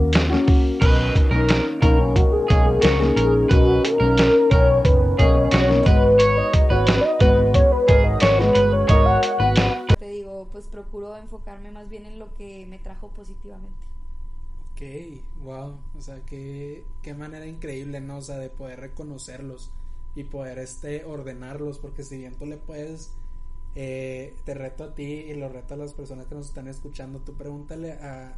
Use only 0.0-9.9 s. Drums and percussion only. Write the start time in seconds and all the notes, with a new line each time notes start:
0.13 snare, closed hi-hat
0.33 snare
0.47 kick, open hi-hat
0.82 kick, closed hi-hat, crash
1.15 kick, closed hi-hat
1.49 snare, closed hi-hat
1.82 kick, closed hi-hat
2.16 kick, closed hi-hat
2.50 kick, closed hi-hat
2.82 snare, closed hi-hat
3.02 snare
3.17 closed hi-hat
3.51 kick, closed hi-hat
3.85 closed hi-hat
4.17 snare, closed hi-hat
4.51 kick, closed hi-hat
4.85 kick, closed hi-hat
5.19 kick, closed hi-hat
5.52 snare, closed hi-hat
5.71 snare
5.86 kick, closed hi-hat
6.20 closed hi-hat
6.53 kick, closed hi-hat
6.87 snare, closed hi-hat
7.20 kick, closed hi-hat
7.54 kick, closed hi-hat
7.88 kick, closed hi-hat
8.20 snare, closed hi-hat
8.41 snare
8.55 closed hi-hat
8.89 kick, closed hi-hat
9.23 closed hi-hat
9.56 snare, closed hi-hat
9.90 kick, closed hi-hat